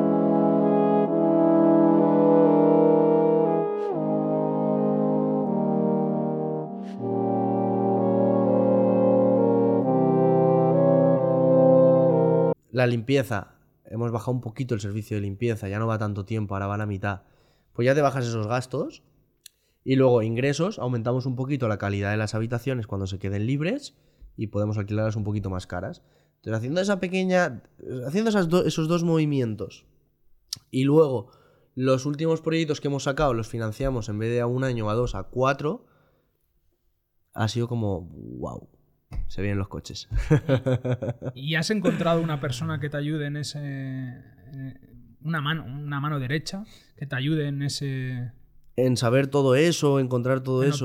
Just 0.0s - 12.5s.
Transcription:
0, 0, Header, 1, 5, 480
1, 0, Start_track
1, 0, Tempo, 906344
1, 574, Time_signature, 6, 3, 24, 8
1, 1056, Tempo, 958466
1, 1536, Tempo, 1011804
1, 3456, Tempo, 980392
1, 3936, Tempo, 921659
1, 6306, End_track
2, 0, Start_track
2, 0, Title_t, "French horn"
2, 0, Program_c, 0, 60
2, 0, Note_on_c, 0, 64, 62
2, 323, Note_off_c, 0, 64, 0
2, 327, Note_on_c, 0, 68, 69
2, 566, Note_off_c, 0, 68, 0
2, 571, Note_on_c, 0, 64, 74
2, 1059, Note_on_c, 0, 71, 68
2, 1067, Note_off_c, 0, 64, 0
2, 1289, Note_on_c, 0, 70, 69
2, 1296, Note_off_c, 0, 71, 0
2, 1775, Note_on_c, 0, 68, 56
2, 1782, Note_off_c, 0, 70, 0
2, 2014, Note_on_c, 0, 63, 54
2, 2021, Note_off_c, 0, 68, 0
2, 2726, Note_off_c, 0, 63, 0
2, 3460, Note_on_c, 0, 67, 53
2, 3940, Note_on_c, 0, 73, 53
2, 3948, Note_off_c, 0, 67, 0
2, 4181, Note_on_c, 0, 72, 58
2, 4189, Note_off_c, 0, 73, 0
2, 4667, Note_on_c, 0, 70, 58
2, 4675, Note_off_c, 0, 72, 0
2, 4895, Note_off_c, 0, 70, 0
2, 4898, Note_on_c, 0, 67, 57
2, 5364, Note_on_c, 0, 73, 64
2, 5372, Note_off_c, 0, 67, 0
2, 5606, Note_on_c, 0, 72, 62
2, 5614, Note_off_c, 0, 73, 0
2, 6088, Note_on_c, 0, 70, 72
2, 6096, Note_off_c, 0, 72, 0
2, 6306, Note_off_c, 0, 70, 0
2, 6306, End_track
3, 0, Start_track
3, 0, Title_t, "French horn"
3, 0, Program_c, 1, 60
3, 0, Note_on_c, 1, 61, 50
3, 565, Note_off_c, 1, 61, 0
3, 568, Note_on_c, 1, 62, 54
3, 1846, Note_off_c, 1, 62, 0
3, 2002, Note_on_c, 1, 60, 42
3, 2719, Note_on_c, 1, 58, 37
3, 2727, Note_off_c, 1, 60, 0
3, 3294, Note_off_c, 1, 58, 0
3, 3458, Note_on_c, 1, 61, 42
3, 4904, Note_on_c, 1, 60, 44
3, 4912, Note_off_c, 1, 61, 0
3, 5602, Note_off_c, 1, 60, 0
3, 5605, Note_on_c, 1, 60, 51
3, 6306, Note_off_c, 1, 60, 0
3, 6306, End_track
4, 0, Start_track
4, 0, Title_t, "French horn"
4, 0, Program_c, 2, 60
4, 0, Note_on_c, 2, 56, 47
4, 557, Note_off_c, 2, 56, 0
4, 574, Note_on_c, 2, 56, 52
4, 1848, Note_off_c, 2, 56, 0
4, 2013, Note_on_c, 2, 56, 41
4, 2725, Note_on_c, 2, 55, 36
4, 2732, Note_off_c, 2, 56, 0
4, 3297, Note_off_c, 2, 55, 0
4, 3461, Note_on_c, 2, 55, 42
4, 4881, Note_off_c, 2, 55, 0
4, 4904, Note_on_c, 2, 52, 44
4, 5591, Note_off_c, 2, 52, 0
4, 5601, Note_on_c, 2, 52, 47
4, 6306, Note_off_c, 2, 52, 0
4, 6306, End_track
5, 0, Start_track
5, 0, Title_t, "French horn"
5, 0, Program_c, 3, 60
5, 0, Note_on_c, 3, 52, 47
5, 569, Note_off_c, 3, 52, 0
5, 572, Note_on_c, 3, 52, 57
5, 1848, Note_off_c, 3, 52, 0
5, 2006, Note_on_c, 3, 51, 41
5, 2703, Note_off_c, 3, 51, 0
5, 2720, Note_on_c, 3, 51, 35
5, 3283, Note_off_c, 3, 51, 0
5, 3456, Note_on_c, 3, 46, 41
5, 4896, Note_on_c, 3, 48, 47
5, 4904, Note_off_c, 3, 46, 0
5, 6306, Note_off_c, 3, 48, 0
5, 6306, End_track
0, 0, End_of_file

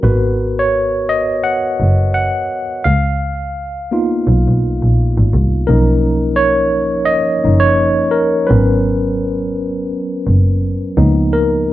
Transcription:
0, 0, Header, 1, 3, 480
1, 0, Start_track
1, 0, Tempo, 705882
1, 12, Time_signature, 4, 2, 24, 8
1, 7976, End_track
2, 0, Start_track
2, 0, Title_t, "Tine electric piano"
2, 0, Program_c, 0, 4
2, 0, Control_c, 0, 64, 127
2, 19, Note_on_c, 0, 70, 56
2, 22, Control_c, 0, 64, 0
2, 26, Note_on_c, 0, 71, 84
2, 27, Note_on_c, 0, 59, 48
2, 27, Note_on_c, 0, 66, 59
2, 124, Control_c, 0, 64, 127
2, 402, Note_on_c, 0, 73, 82
2, 405, Note_off_c, 0, 71, 0
2, 742, Note_on_c, 0, 75, 97
2, 750, Note_off_c, 0, 73, 0
2, 976, Note_on_c, 0, 78, 98
2, 984, Note_off_c, 0, 75, 0
2, 1427, Note_off_c, 0, 78, 0
2, 1457, Note_on_c, 0, 78, 96
2, 1909, Note_off_c, 0, 70, 0
2, 1912, Note_off_c, 0, 59, 0
2, 1913, Note_off_c, 0, 66, 0
2, 1934, Note_on_c, 0, 77, 94
2, 1942, Control_c, 0, 64, 0
2, 1949, Note_off_c, 0, 78, 0
2, 2044, Control_c, 0, 64, 127
2, 2661, Note_on_c, 0, 58, 58
2, 2664, Note_on_c, 0, 59, 52
2, 2668, Note_on_c, 0, 63, 53
2, 2671, Note_on_c, 0, 65, 63
2, 3346, Note_off_c, 0, 77, 0
2, 3830, Note_off_c, 0, 58, 0
2, 3831, Note_off_c, 0, 59, 0
2, 3833, Note_off_c, 0, 63, 0
2, 3835, Note_off_c, 0, 65, 0
2, 3856, Note_on_c, 0, 70, 89
2, 3861, Note_on_c, 0, 53, 60
2, 3862, Control_c, 0, 64, 0
2, 3865, Note_on_c, 0, 58, 50
2, 3866, Note_on_c, 0, 61, 55
2, 3873, Note_on_c, 0, 63, 64
2, 3988, Control_c, 0, 64, 127
2, 4325, Note_on_c, 0, 73, 101
2, 4348, Note_off_c, 0, 70, 0
2, 4550, Note_off_c, 0, 53, 0
2, 4551, Note_off_c, 0, 58, 0
2, 4552, Note_off_c, 0, 61, 0
2, 4556, Note_off_c, 0, 63, 0
2, 4782, Note_off_c, 0, 73, 0
2, 4797, Note_on_c, 0, 75, 101
2, 5057, Note_on_c, 0, 58, 47
2, 5059, Note_on_c, 0, 61, 48
2, 5061, Note_on_c, 0, 53, 52
2, 5063, Note_on_c, 0, 63, 57
2, 5152, Note_off_c, 0, 75, 0
2, 5166, Note_on_c, 0, 73, 96
2, 5271, Note_off_c, 0, 58, 0
2, 5272, Note_off_c, 0, 61, 0
2, 5273, Note_off_c, 0, 53, 0
2, 5274, Note_off_c, 0, 63, 0
2, 5516, Note_on_c, 0, 70, 88
2, 5533, Note_off_c, 0, 73, 0
2, 5758, Note_on_c, 0, 71, 85
2, 5766, Note_off_c, 0, 70, 0
2, 5772, Note_on_c, 0, 54, 55
2, 5774, Note_on_c, 0, 70, 54
2, 5776, Note_on_c, 0, 59, 54
2, 5780, Note_on_c, 0, 61, 69
2, 5782, Control_c, 0, 64, 0
2, 5913, Control_c, 0, 64, 127
2, 6102, Note_off_c, 0, 54, 0
2, 6103, Note_off_c, 0, 70, 0
2, 6104, Note_off_c, 0, 59, 0
2, 6106, Note_off_c, 0, 61, 0
2, 6218, Note_off_c, 0, 71, 0
2, 7458, Note_on_c, 0, 53, 56
2, 7461, Control_c, 0, 64, 0
2, 7463, Note_on_c, 0, 58, 53
2, 7463, Note_on_c, 0, 59, 53
2, 7465, Note_on_c, 0, 63, 65
2, 7599, Control_c, 0, 64, 127
2, 7704, Note_on_c, 0, 70, 92
2, 7976, Note_off_c, 0, 53, 0
2, 7976, Note_off_c, 0, 58, 0
2, 7976, Note_off_c, 0, 59, 0
2, 7976, Note_off_c, 0, 63, 0
2, 7976, Note_off_c, 0, 70, 0
2, 7976, End_track
3, 0, Start_track
3, 0, Title_t, "Double bass"
3, 0, Program_c, 1, 43
3, 23, Note_on_c, 1, 32, 106
3, 950, Note_off_c, 1, 32, 0
3, 1223, Note_on_c, 1, 30, 86
3, 1520, Note_off_c, 1, 30, 0
3, 1944, Note_on_c, 1, 37, 95
3, 2871, Note_off_c, 1, 37, 0
3, 2906, Note_on_c, 1, 35, 104
3, 3009, Note_off_c, 1, 35, 0
3, 3043, Note_on_c, 1, 35, 83
3, 3122, Note_off_c, 1, 35, 0
3, 3280, Note_on_c, 1, 34, 93
3, 3468, Note_off_c, 1, 34, 0
3, 3521, Note_on_c, 1, 32, 84
3, 3600, Note_off_c, 1, 32, 0
3, 3628, Note_on_c, 1, 36, 96
3, 3815, Note_off_c, 1, 36, 0
3, 3868, Note_on_c, 1, 35, 112
3, 4793, Note_off_c, 1, 35, 0
3, 5067, Note_on_c, 1, 30, 84
3, 5362, Note_off_c, 1, 30, 0
3, 5787, Note_on_c, 1, 32, 111
3, 6713, Note_off_c, 1, 32, 0
3, 6983, Note_on_c, 1, 30, 88
3, 7280, Note_off_c, 1, 30, 0
3, 7460, Note_on_c, 1, 37, 102
3, 7976, Note_off_c, 1, 37, 0
3, 7976, End_track
0, 0, End_of_file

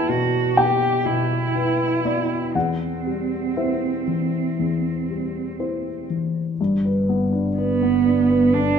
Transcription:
0, 0, Header, 1, 4, 480
1, 0, Start_track
1, 0, Tempo, 967742
1, 767, Tempo, 1008403
1, 1243, Time_signature, 4, 2, 24, 8
1, 3167, Tempo, 970874
1, 4253, End_track
2, 0, Start_track
2, 0, Title_t, "Cello"
2, 0, Program_c, 0, 42
2, 0, Note_on_c, 0, 64, 57
2, 46, Note_on_c, 0, 66, 54
2, 53, Note_off_c, 0, 64, 0
2, 280, Note_on_c, 0, 67, 58
2, 288, Note_off_c, 0, 66, 0
2, 522, Note_on_c, 0, 64, 61
2, 529, Note_off_c, 0, 67, 0
2, 1242, Note_on_c, 0, 60, 45
2, 1249, Note_off_c, 0, 64, 0
2, 2928, Note_off_c, 0, 60, 0
2, 3652, Note_on_c, 0, 59, 60
2, 4129, Note_on_c, 0, 62, 78
2, 4137, Note_off_c, 0, 59, 0
2, 4253, Note_off_c, 0, 62, 0
2, 4253, End_track
3, 0, Start_track
3, 0, Title_t, "Upright piano"
3, 0, Program_c, 1, 0
3, 0, Control_c, 1, 64, 127
3, 0, Note_on_c, 1, 40, 45
3, 0, Note_on_c, 1, 59, 42
3, 0, Note_on_c, 1, 64, 38
3, 0, Note_on_c, 1, 71, 46
3, 0, Note_on_c, 1, 79, 80
3, 0, Note_on_c, 1, 81, 69
3, 46, Note_on_c, 1, 47, 44
3, 264, Note_off_c, 1, 40, 0
3, 264, Note_off_c, 1, 81, 0
3, 285, Note_off_c, 1, 79, 0
3, 285, Note_on_c, 1, 79, 70
3, 288, Note_off_c, 1, 59, 0
3, 288, Note_on_c, 1, 59, 40
3, 429, Note_off_c, 1, 47, 0
3, 525, Note_on_c, 1, 47, 42
3, 672, Note_off_c, 1, 59, 0
3, 770, Note_off_c, 1, 64, 0
3, 770, Note_off_c, 1, 71, 0
3, 770, Note_on_c, 1, 64, 36
3, 770, Note_on_c, 1, 71, 40
3, 908, Note_off_c, 1, 47, 0
3, 984, Note_off_c, 1, 79, 0
3, 985, Note_off_c, 1, 64, 0
3, 986, Note_off_c, 1, 71, 0
3, 1006, Note_on_c, 1, 59, 34
3, 1007, Note_on_c, 1, 74, 49
3, 1229, Note_off_c, 1, 74, 0
3, 1245, Note_off_c, 1, 59, 0
3, 1245, Note_on_c, 1, 40, 38
3, 1247, Note_on_c, 1, 78, 52
3, 1252, Control_c, 1, 64, 0
3, 1320, Control_c, 1, 64, 127
3, 1490, Note_on_c, 1, 55, 31
3, 1707, Note_off_c, 1, 78, 0
3, 1730, Note_on_c, 1, 76, 35
3, 1732, Note_on_c, 1, 64, 26
3, 1732, Note_on_c, 1, 72, 30
3, 1871, Note_off_c, 1, 55, 0
3, 1949, Note_off_c, 1, 64, 0
3, 1949, Note_off_c, 1, 72, 0
3, 1970, Note_on_c, 1, 52, 29
3, 2188, Note_off_c, 1, 40, 0
3, 2217, Note_on_c, 1, 40, 29
3, 2353, Note_off_c, 1, 52, 0
3, 2456, Note_on_c, 1, 55, 27
3, 2671, Note_off_c, 1, 76, 0
3, 2694, Note_on_c, 1, 64, 25
3, 2696, Note_on_c, 1, 72, 27
3, 2836, Note_off_c, 1, 55, 0
3, 2913, Note_off_c, 1, 64, 0
3, 2914, Note_off_c, 1, 72, 0
3, 2935, Note_on_c, 1, 52, 25
3, 3153, Note_off_c, 1, 40, 0
3, 3170, Note_off_c, 1, 52, 0
3, 3176, Control_c, 1, 64, 0
3, 3176, Note_on_c, 1, 43, 44
3, 3243, Control_c, 1, 64, 127
3, 3296, Note_on_c, 1, 71, 34
3, 3415, Note_on_c, 1, 59, 38
3, 3485, Note_off_c, 1, 71, 0
3, 3531, Note_on_c, 1, 62, 38
3, 3605, Note_off_c, 1, 59, 0
3, 3658, Note_on_c, 1, 71, 40
3, 3723, Note_off_c, 1, 62, 0
3, 3777, Note_on_c, 1, 59, 37
3, 3846, Note_off_c, 1, 71, 0
3, 3894, Note_on_c, 1, 62, 43
3, 3964, Note_off_c, 1, 59, 0
3, 4013, Note_on_c, 1, 71, 45
3, 4082, Note_off_c, 1, 62, 0
3, 4113, Note_off_c, 1, 43, 0
3, 4137, Note_on_c, 1, 50, 37
3, 4201, Note_off_c, 1, 71, 0
3, 4253, Note_off_c, 1, 50, 0
3, 4253, End_track
4, 0, Start_track
4, 0, Title_t, "Double bass"
4, 0, Program_c, 2, 43
4, 3168, Note_on_c, 2, 31, 49
4, 4253, Note_off_c, 2, 31, 0
4, 4253, End_track
0, 0, End_of_file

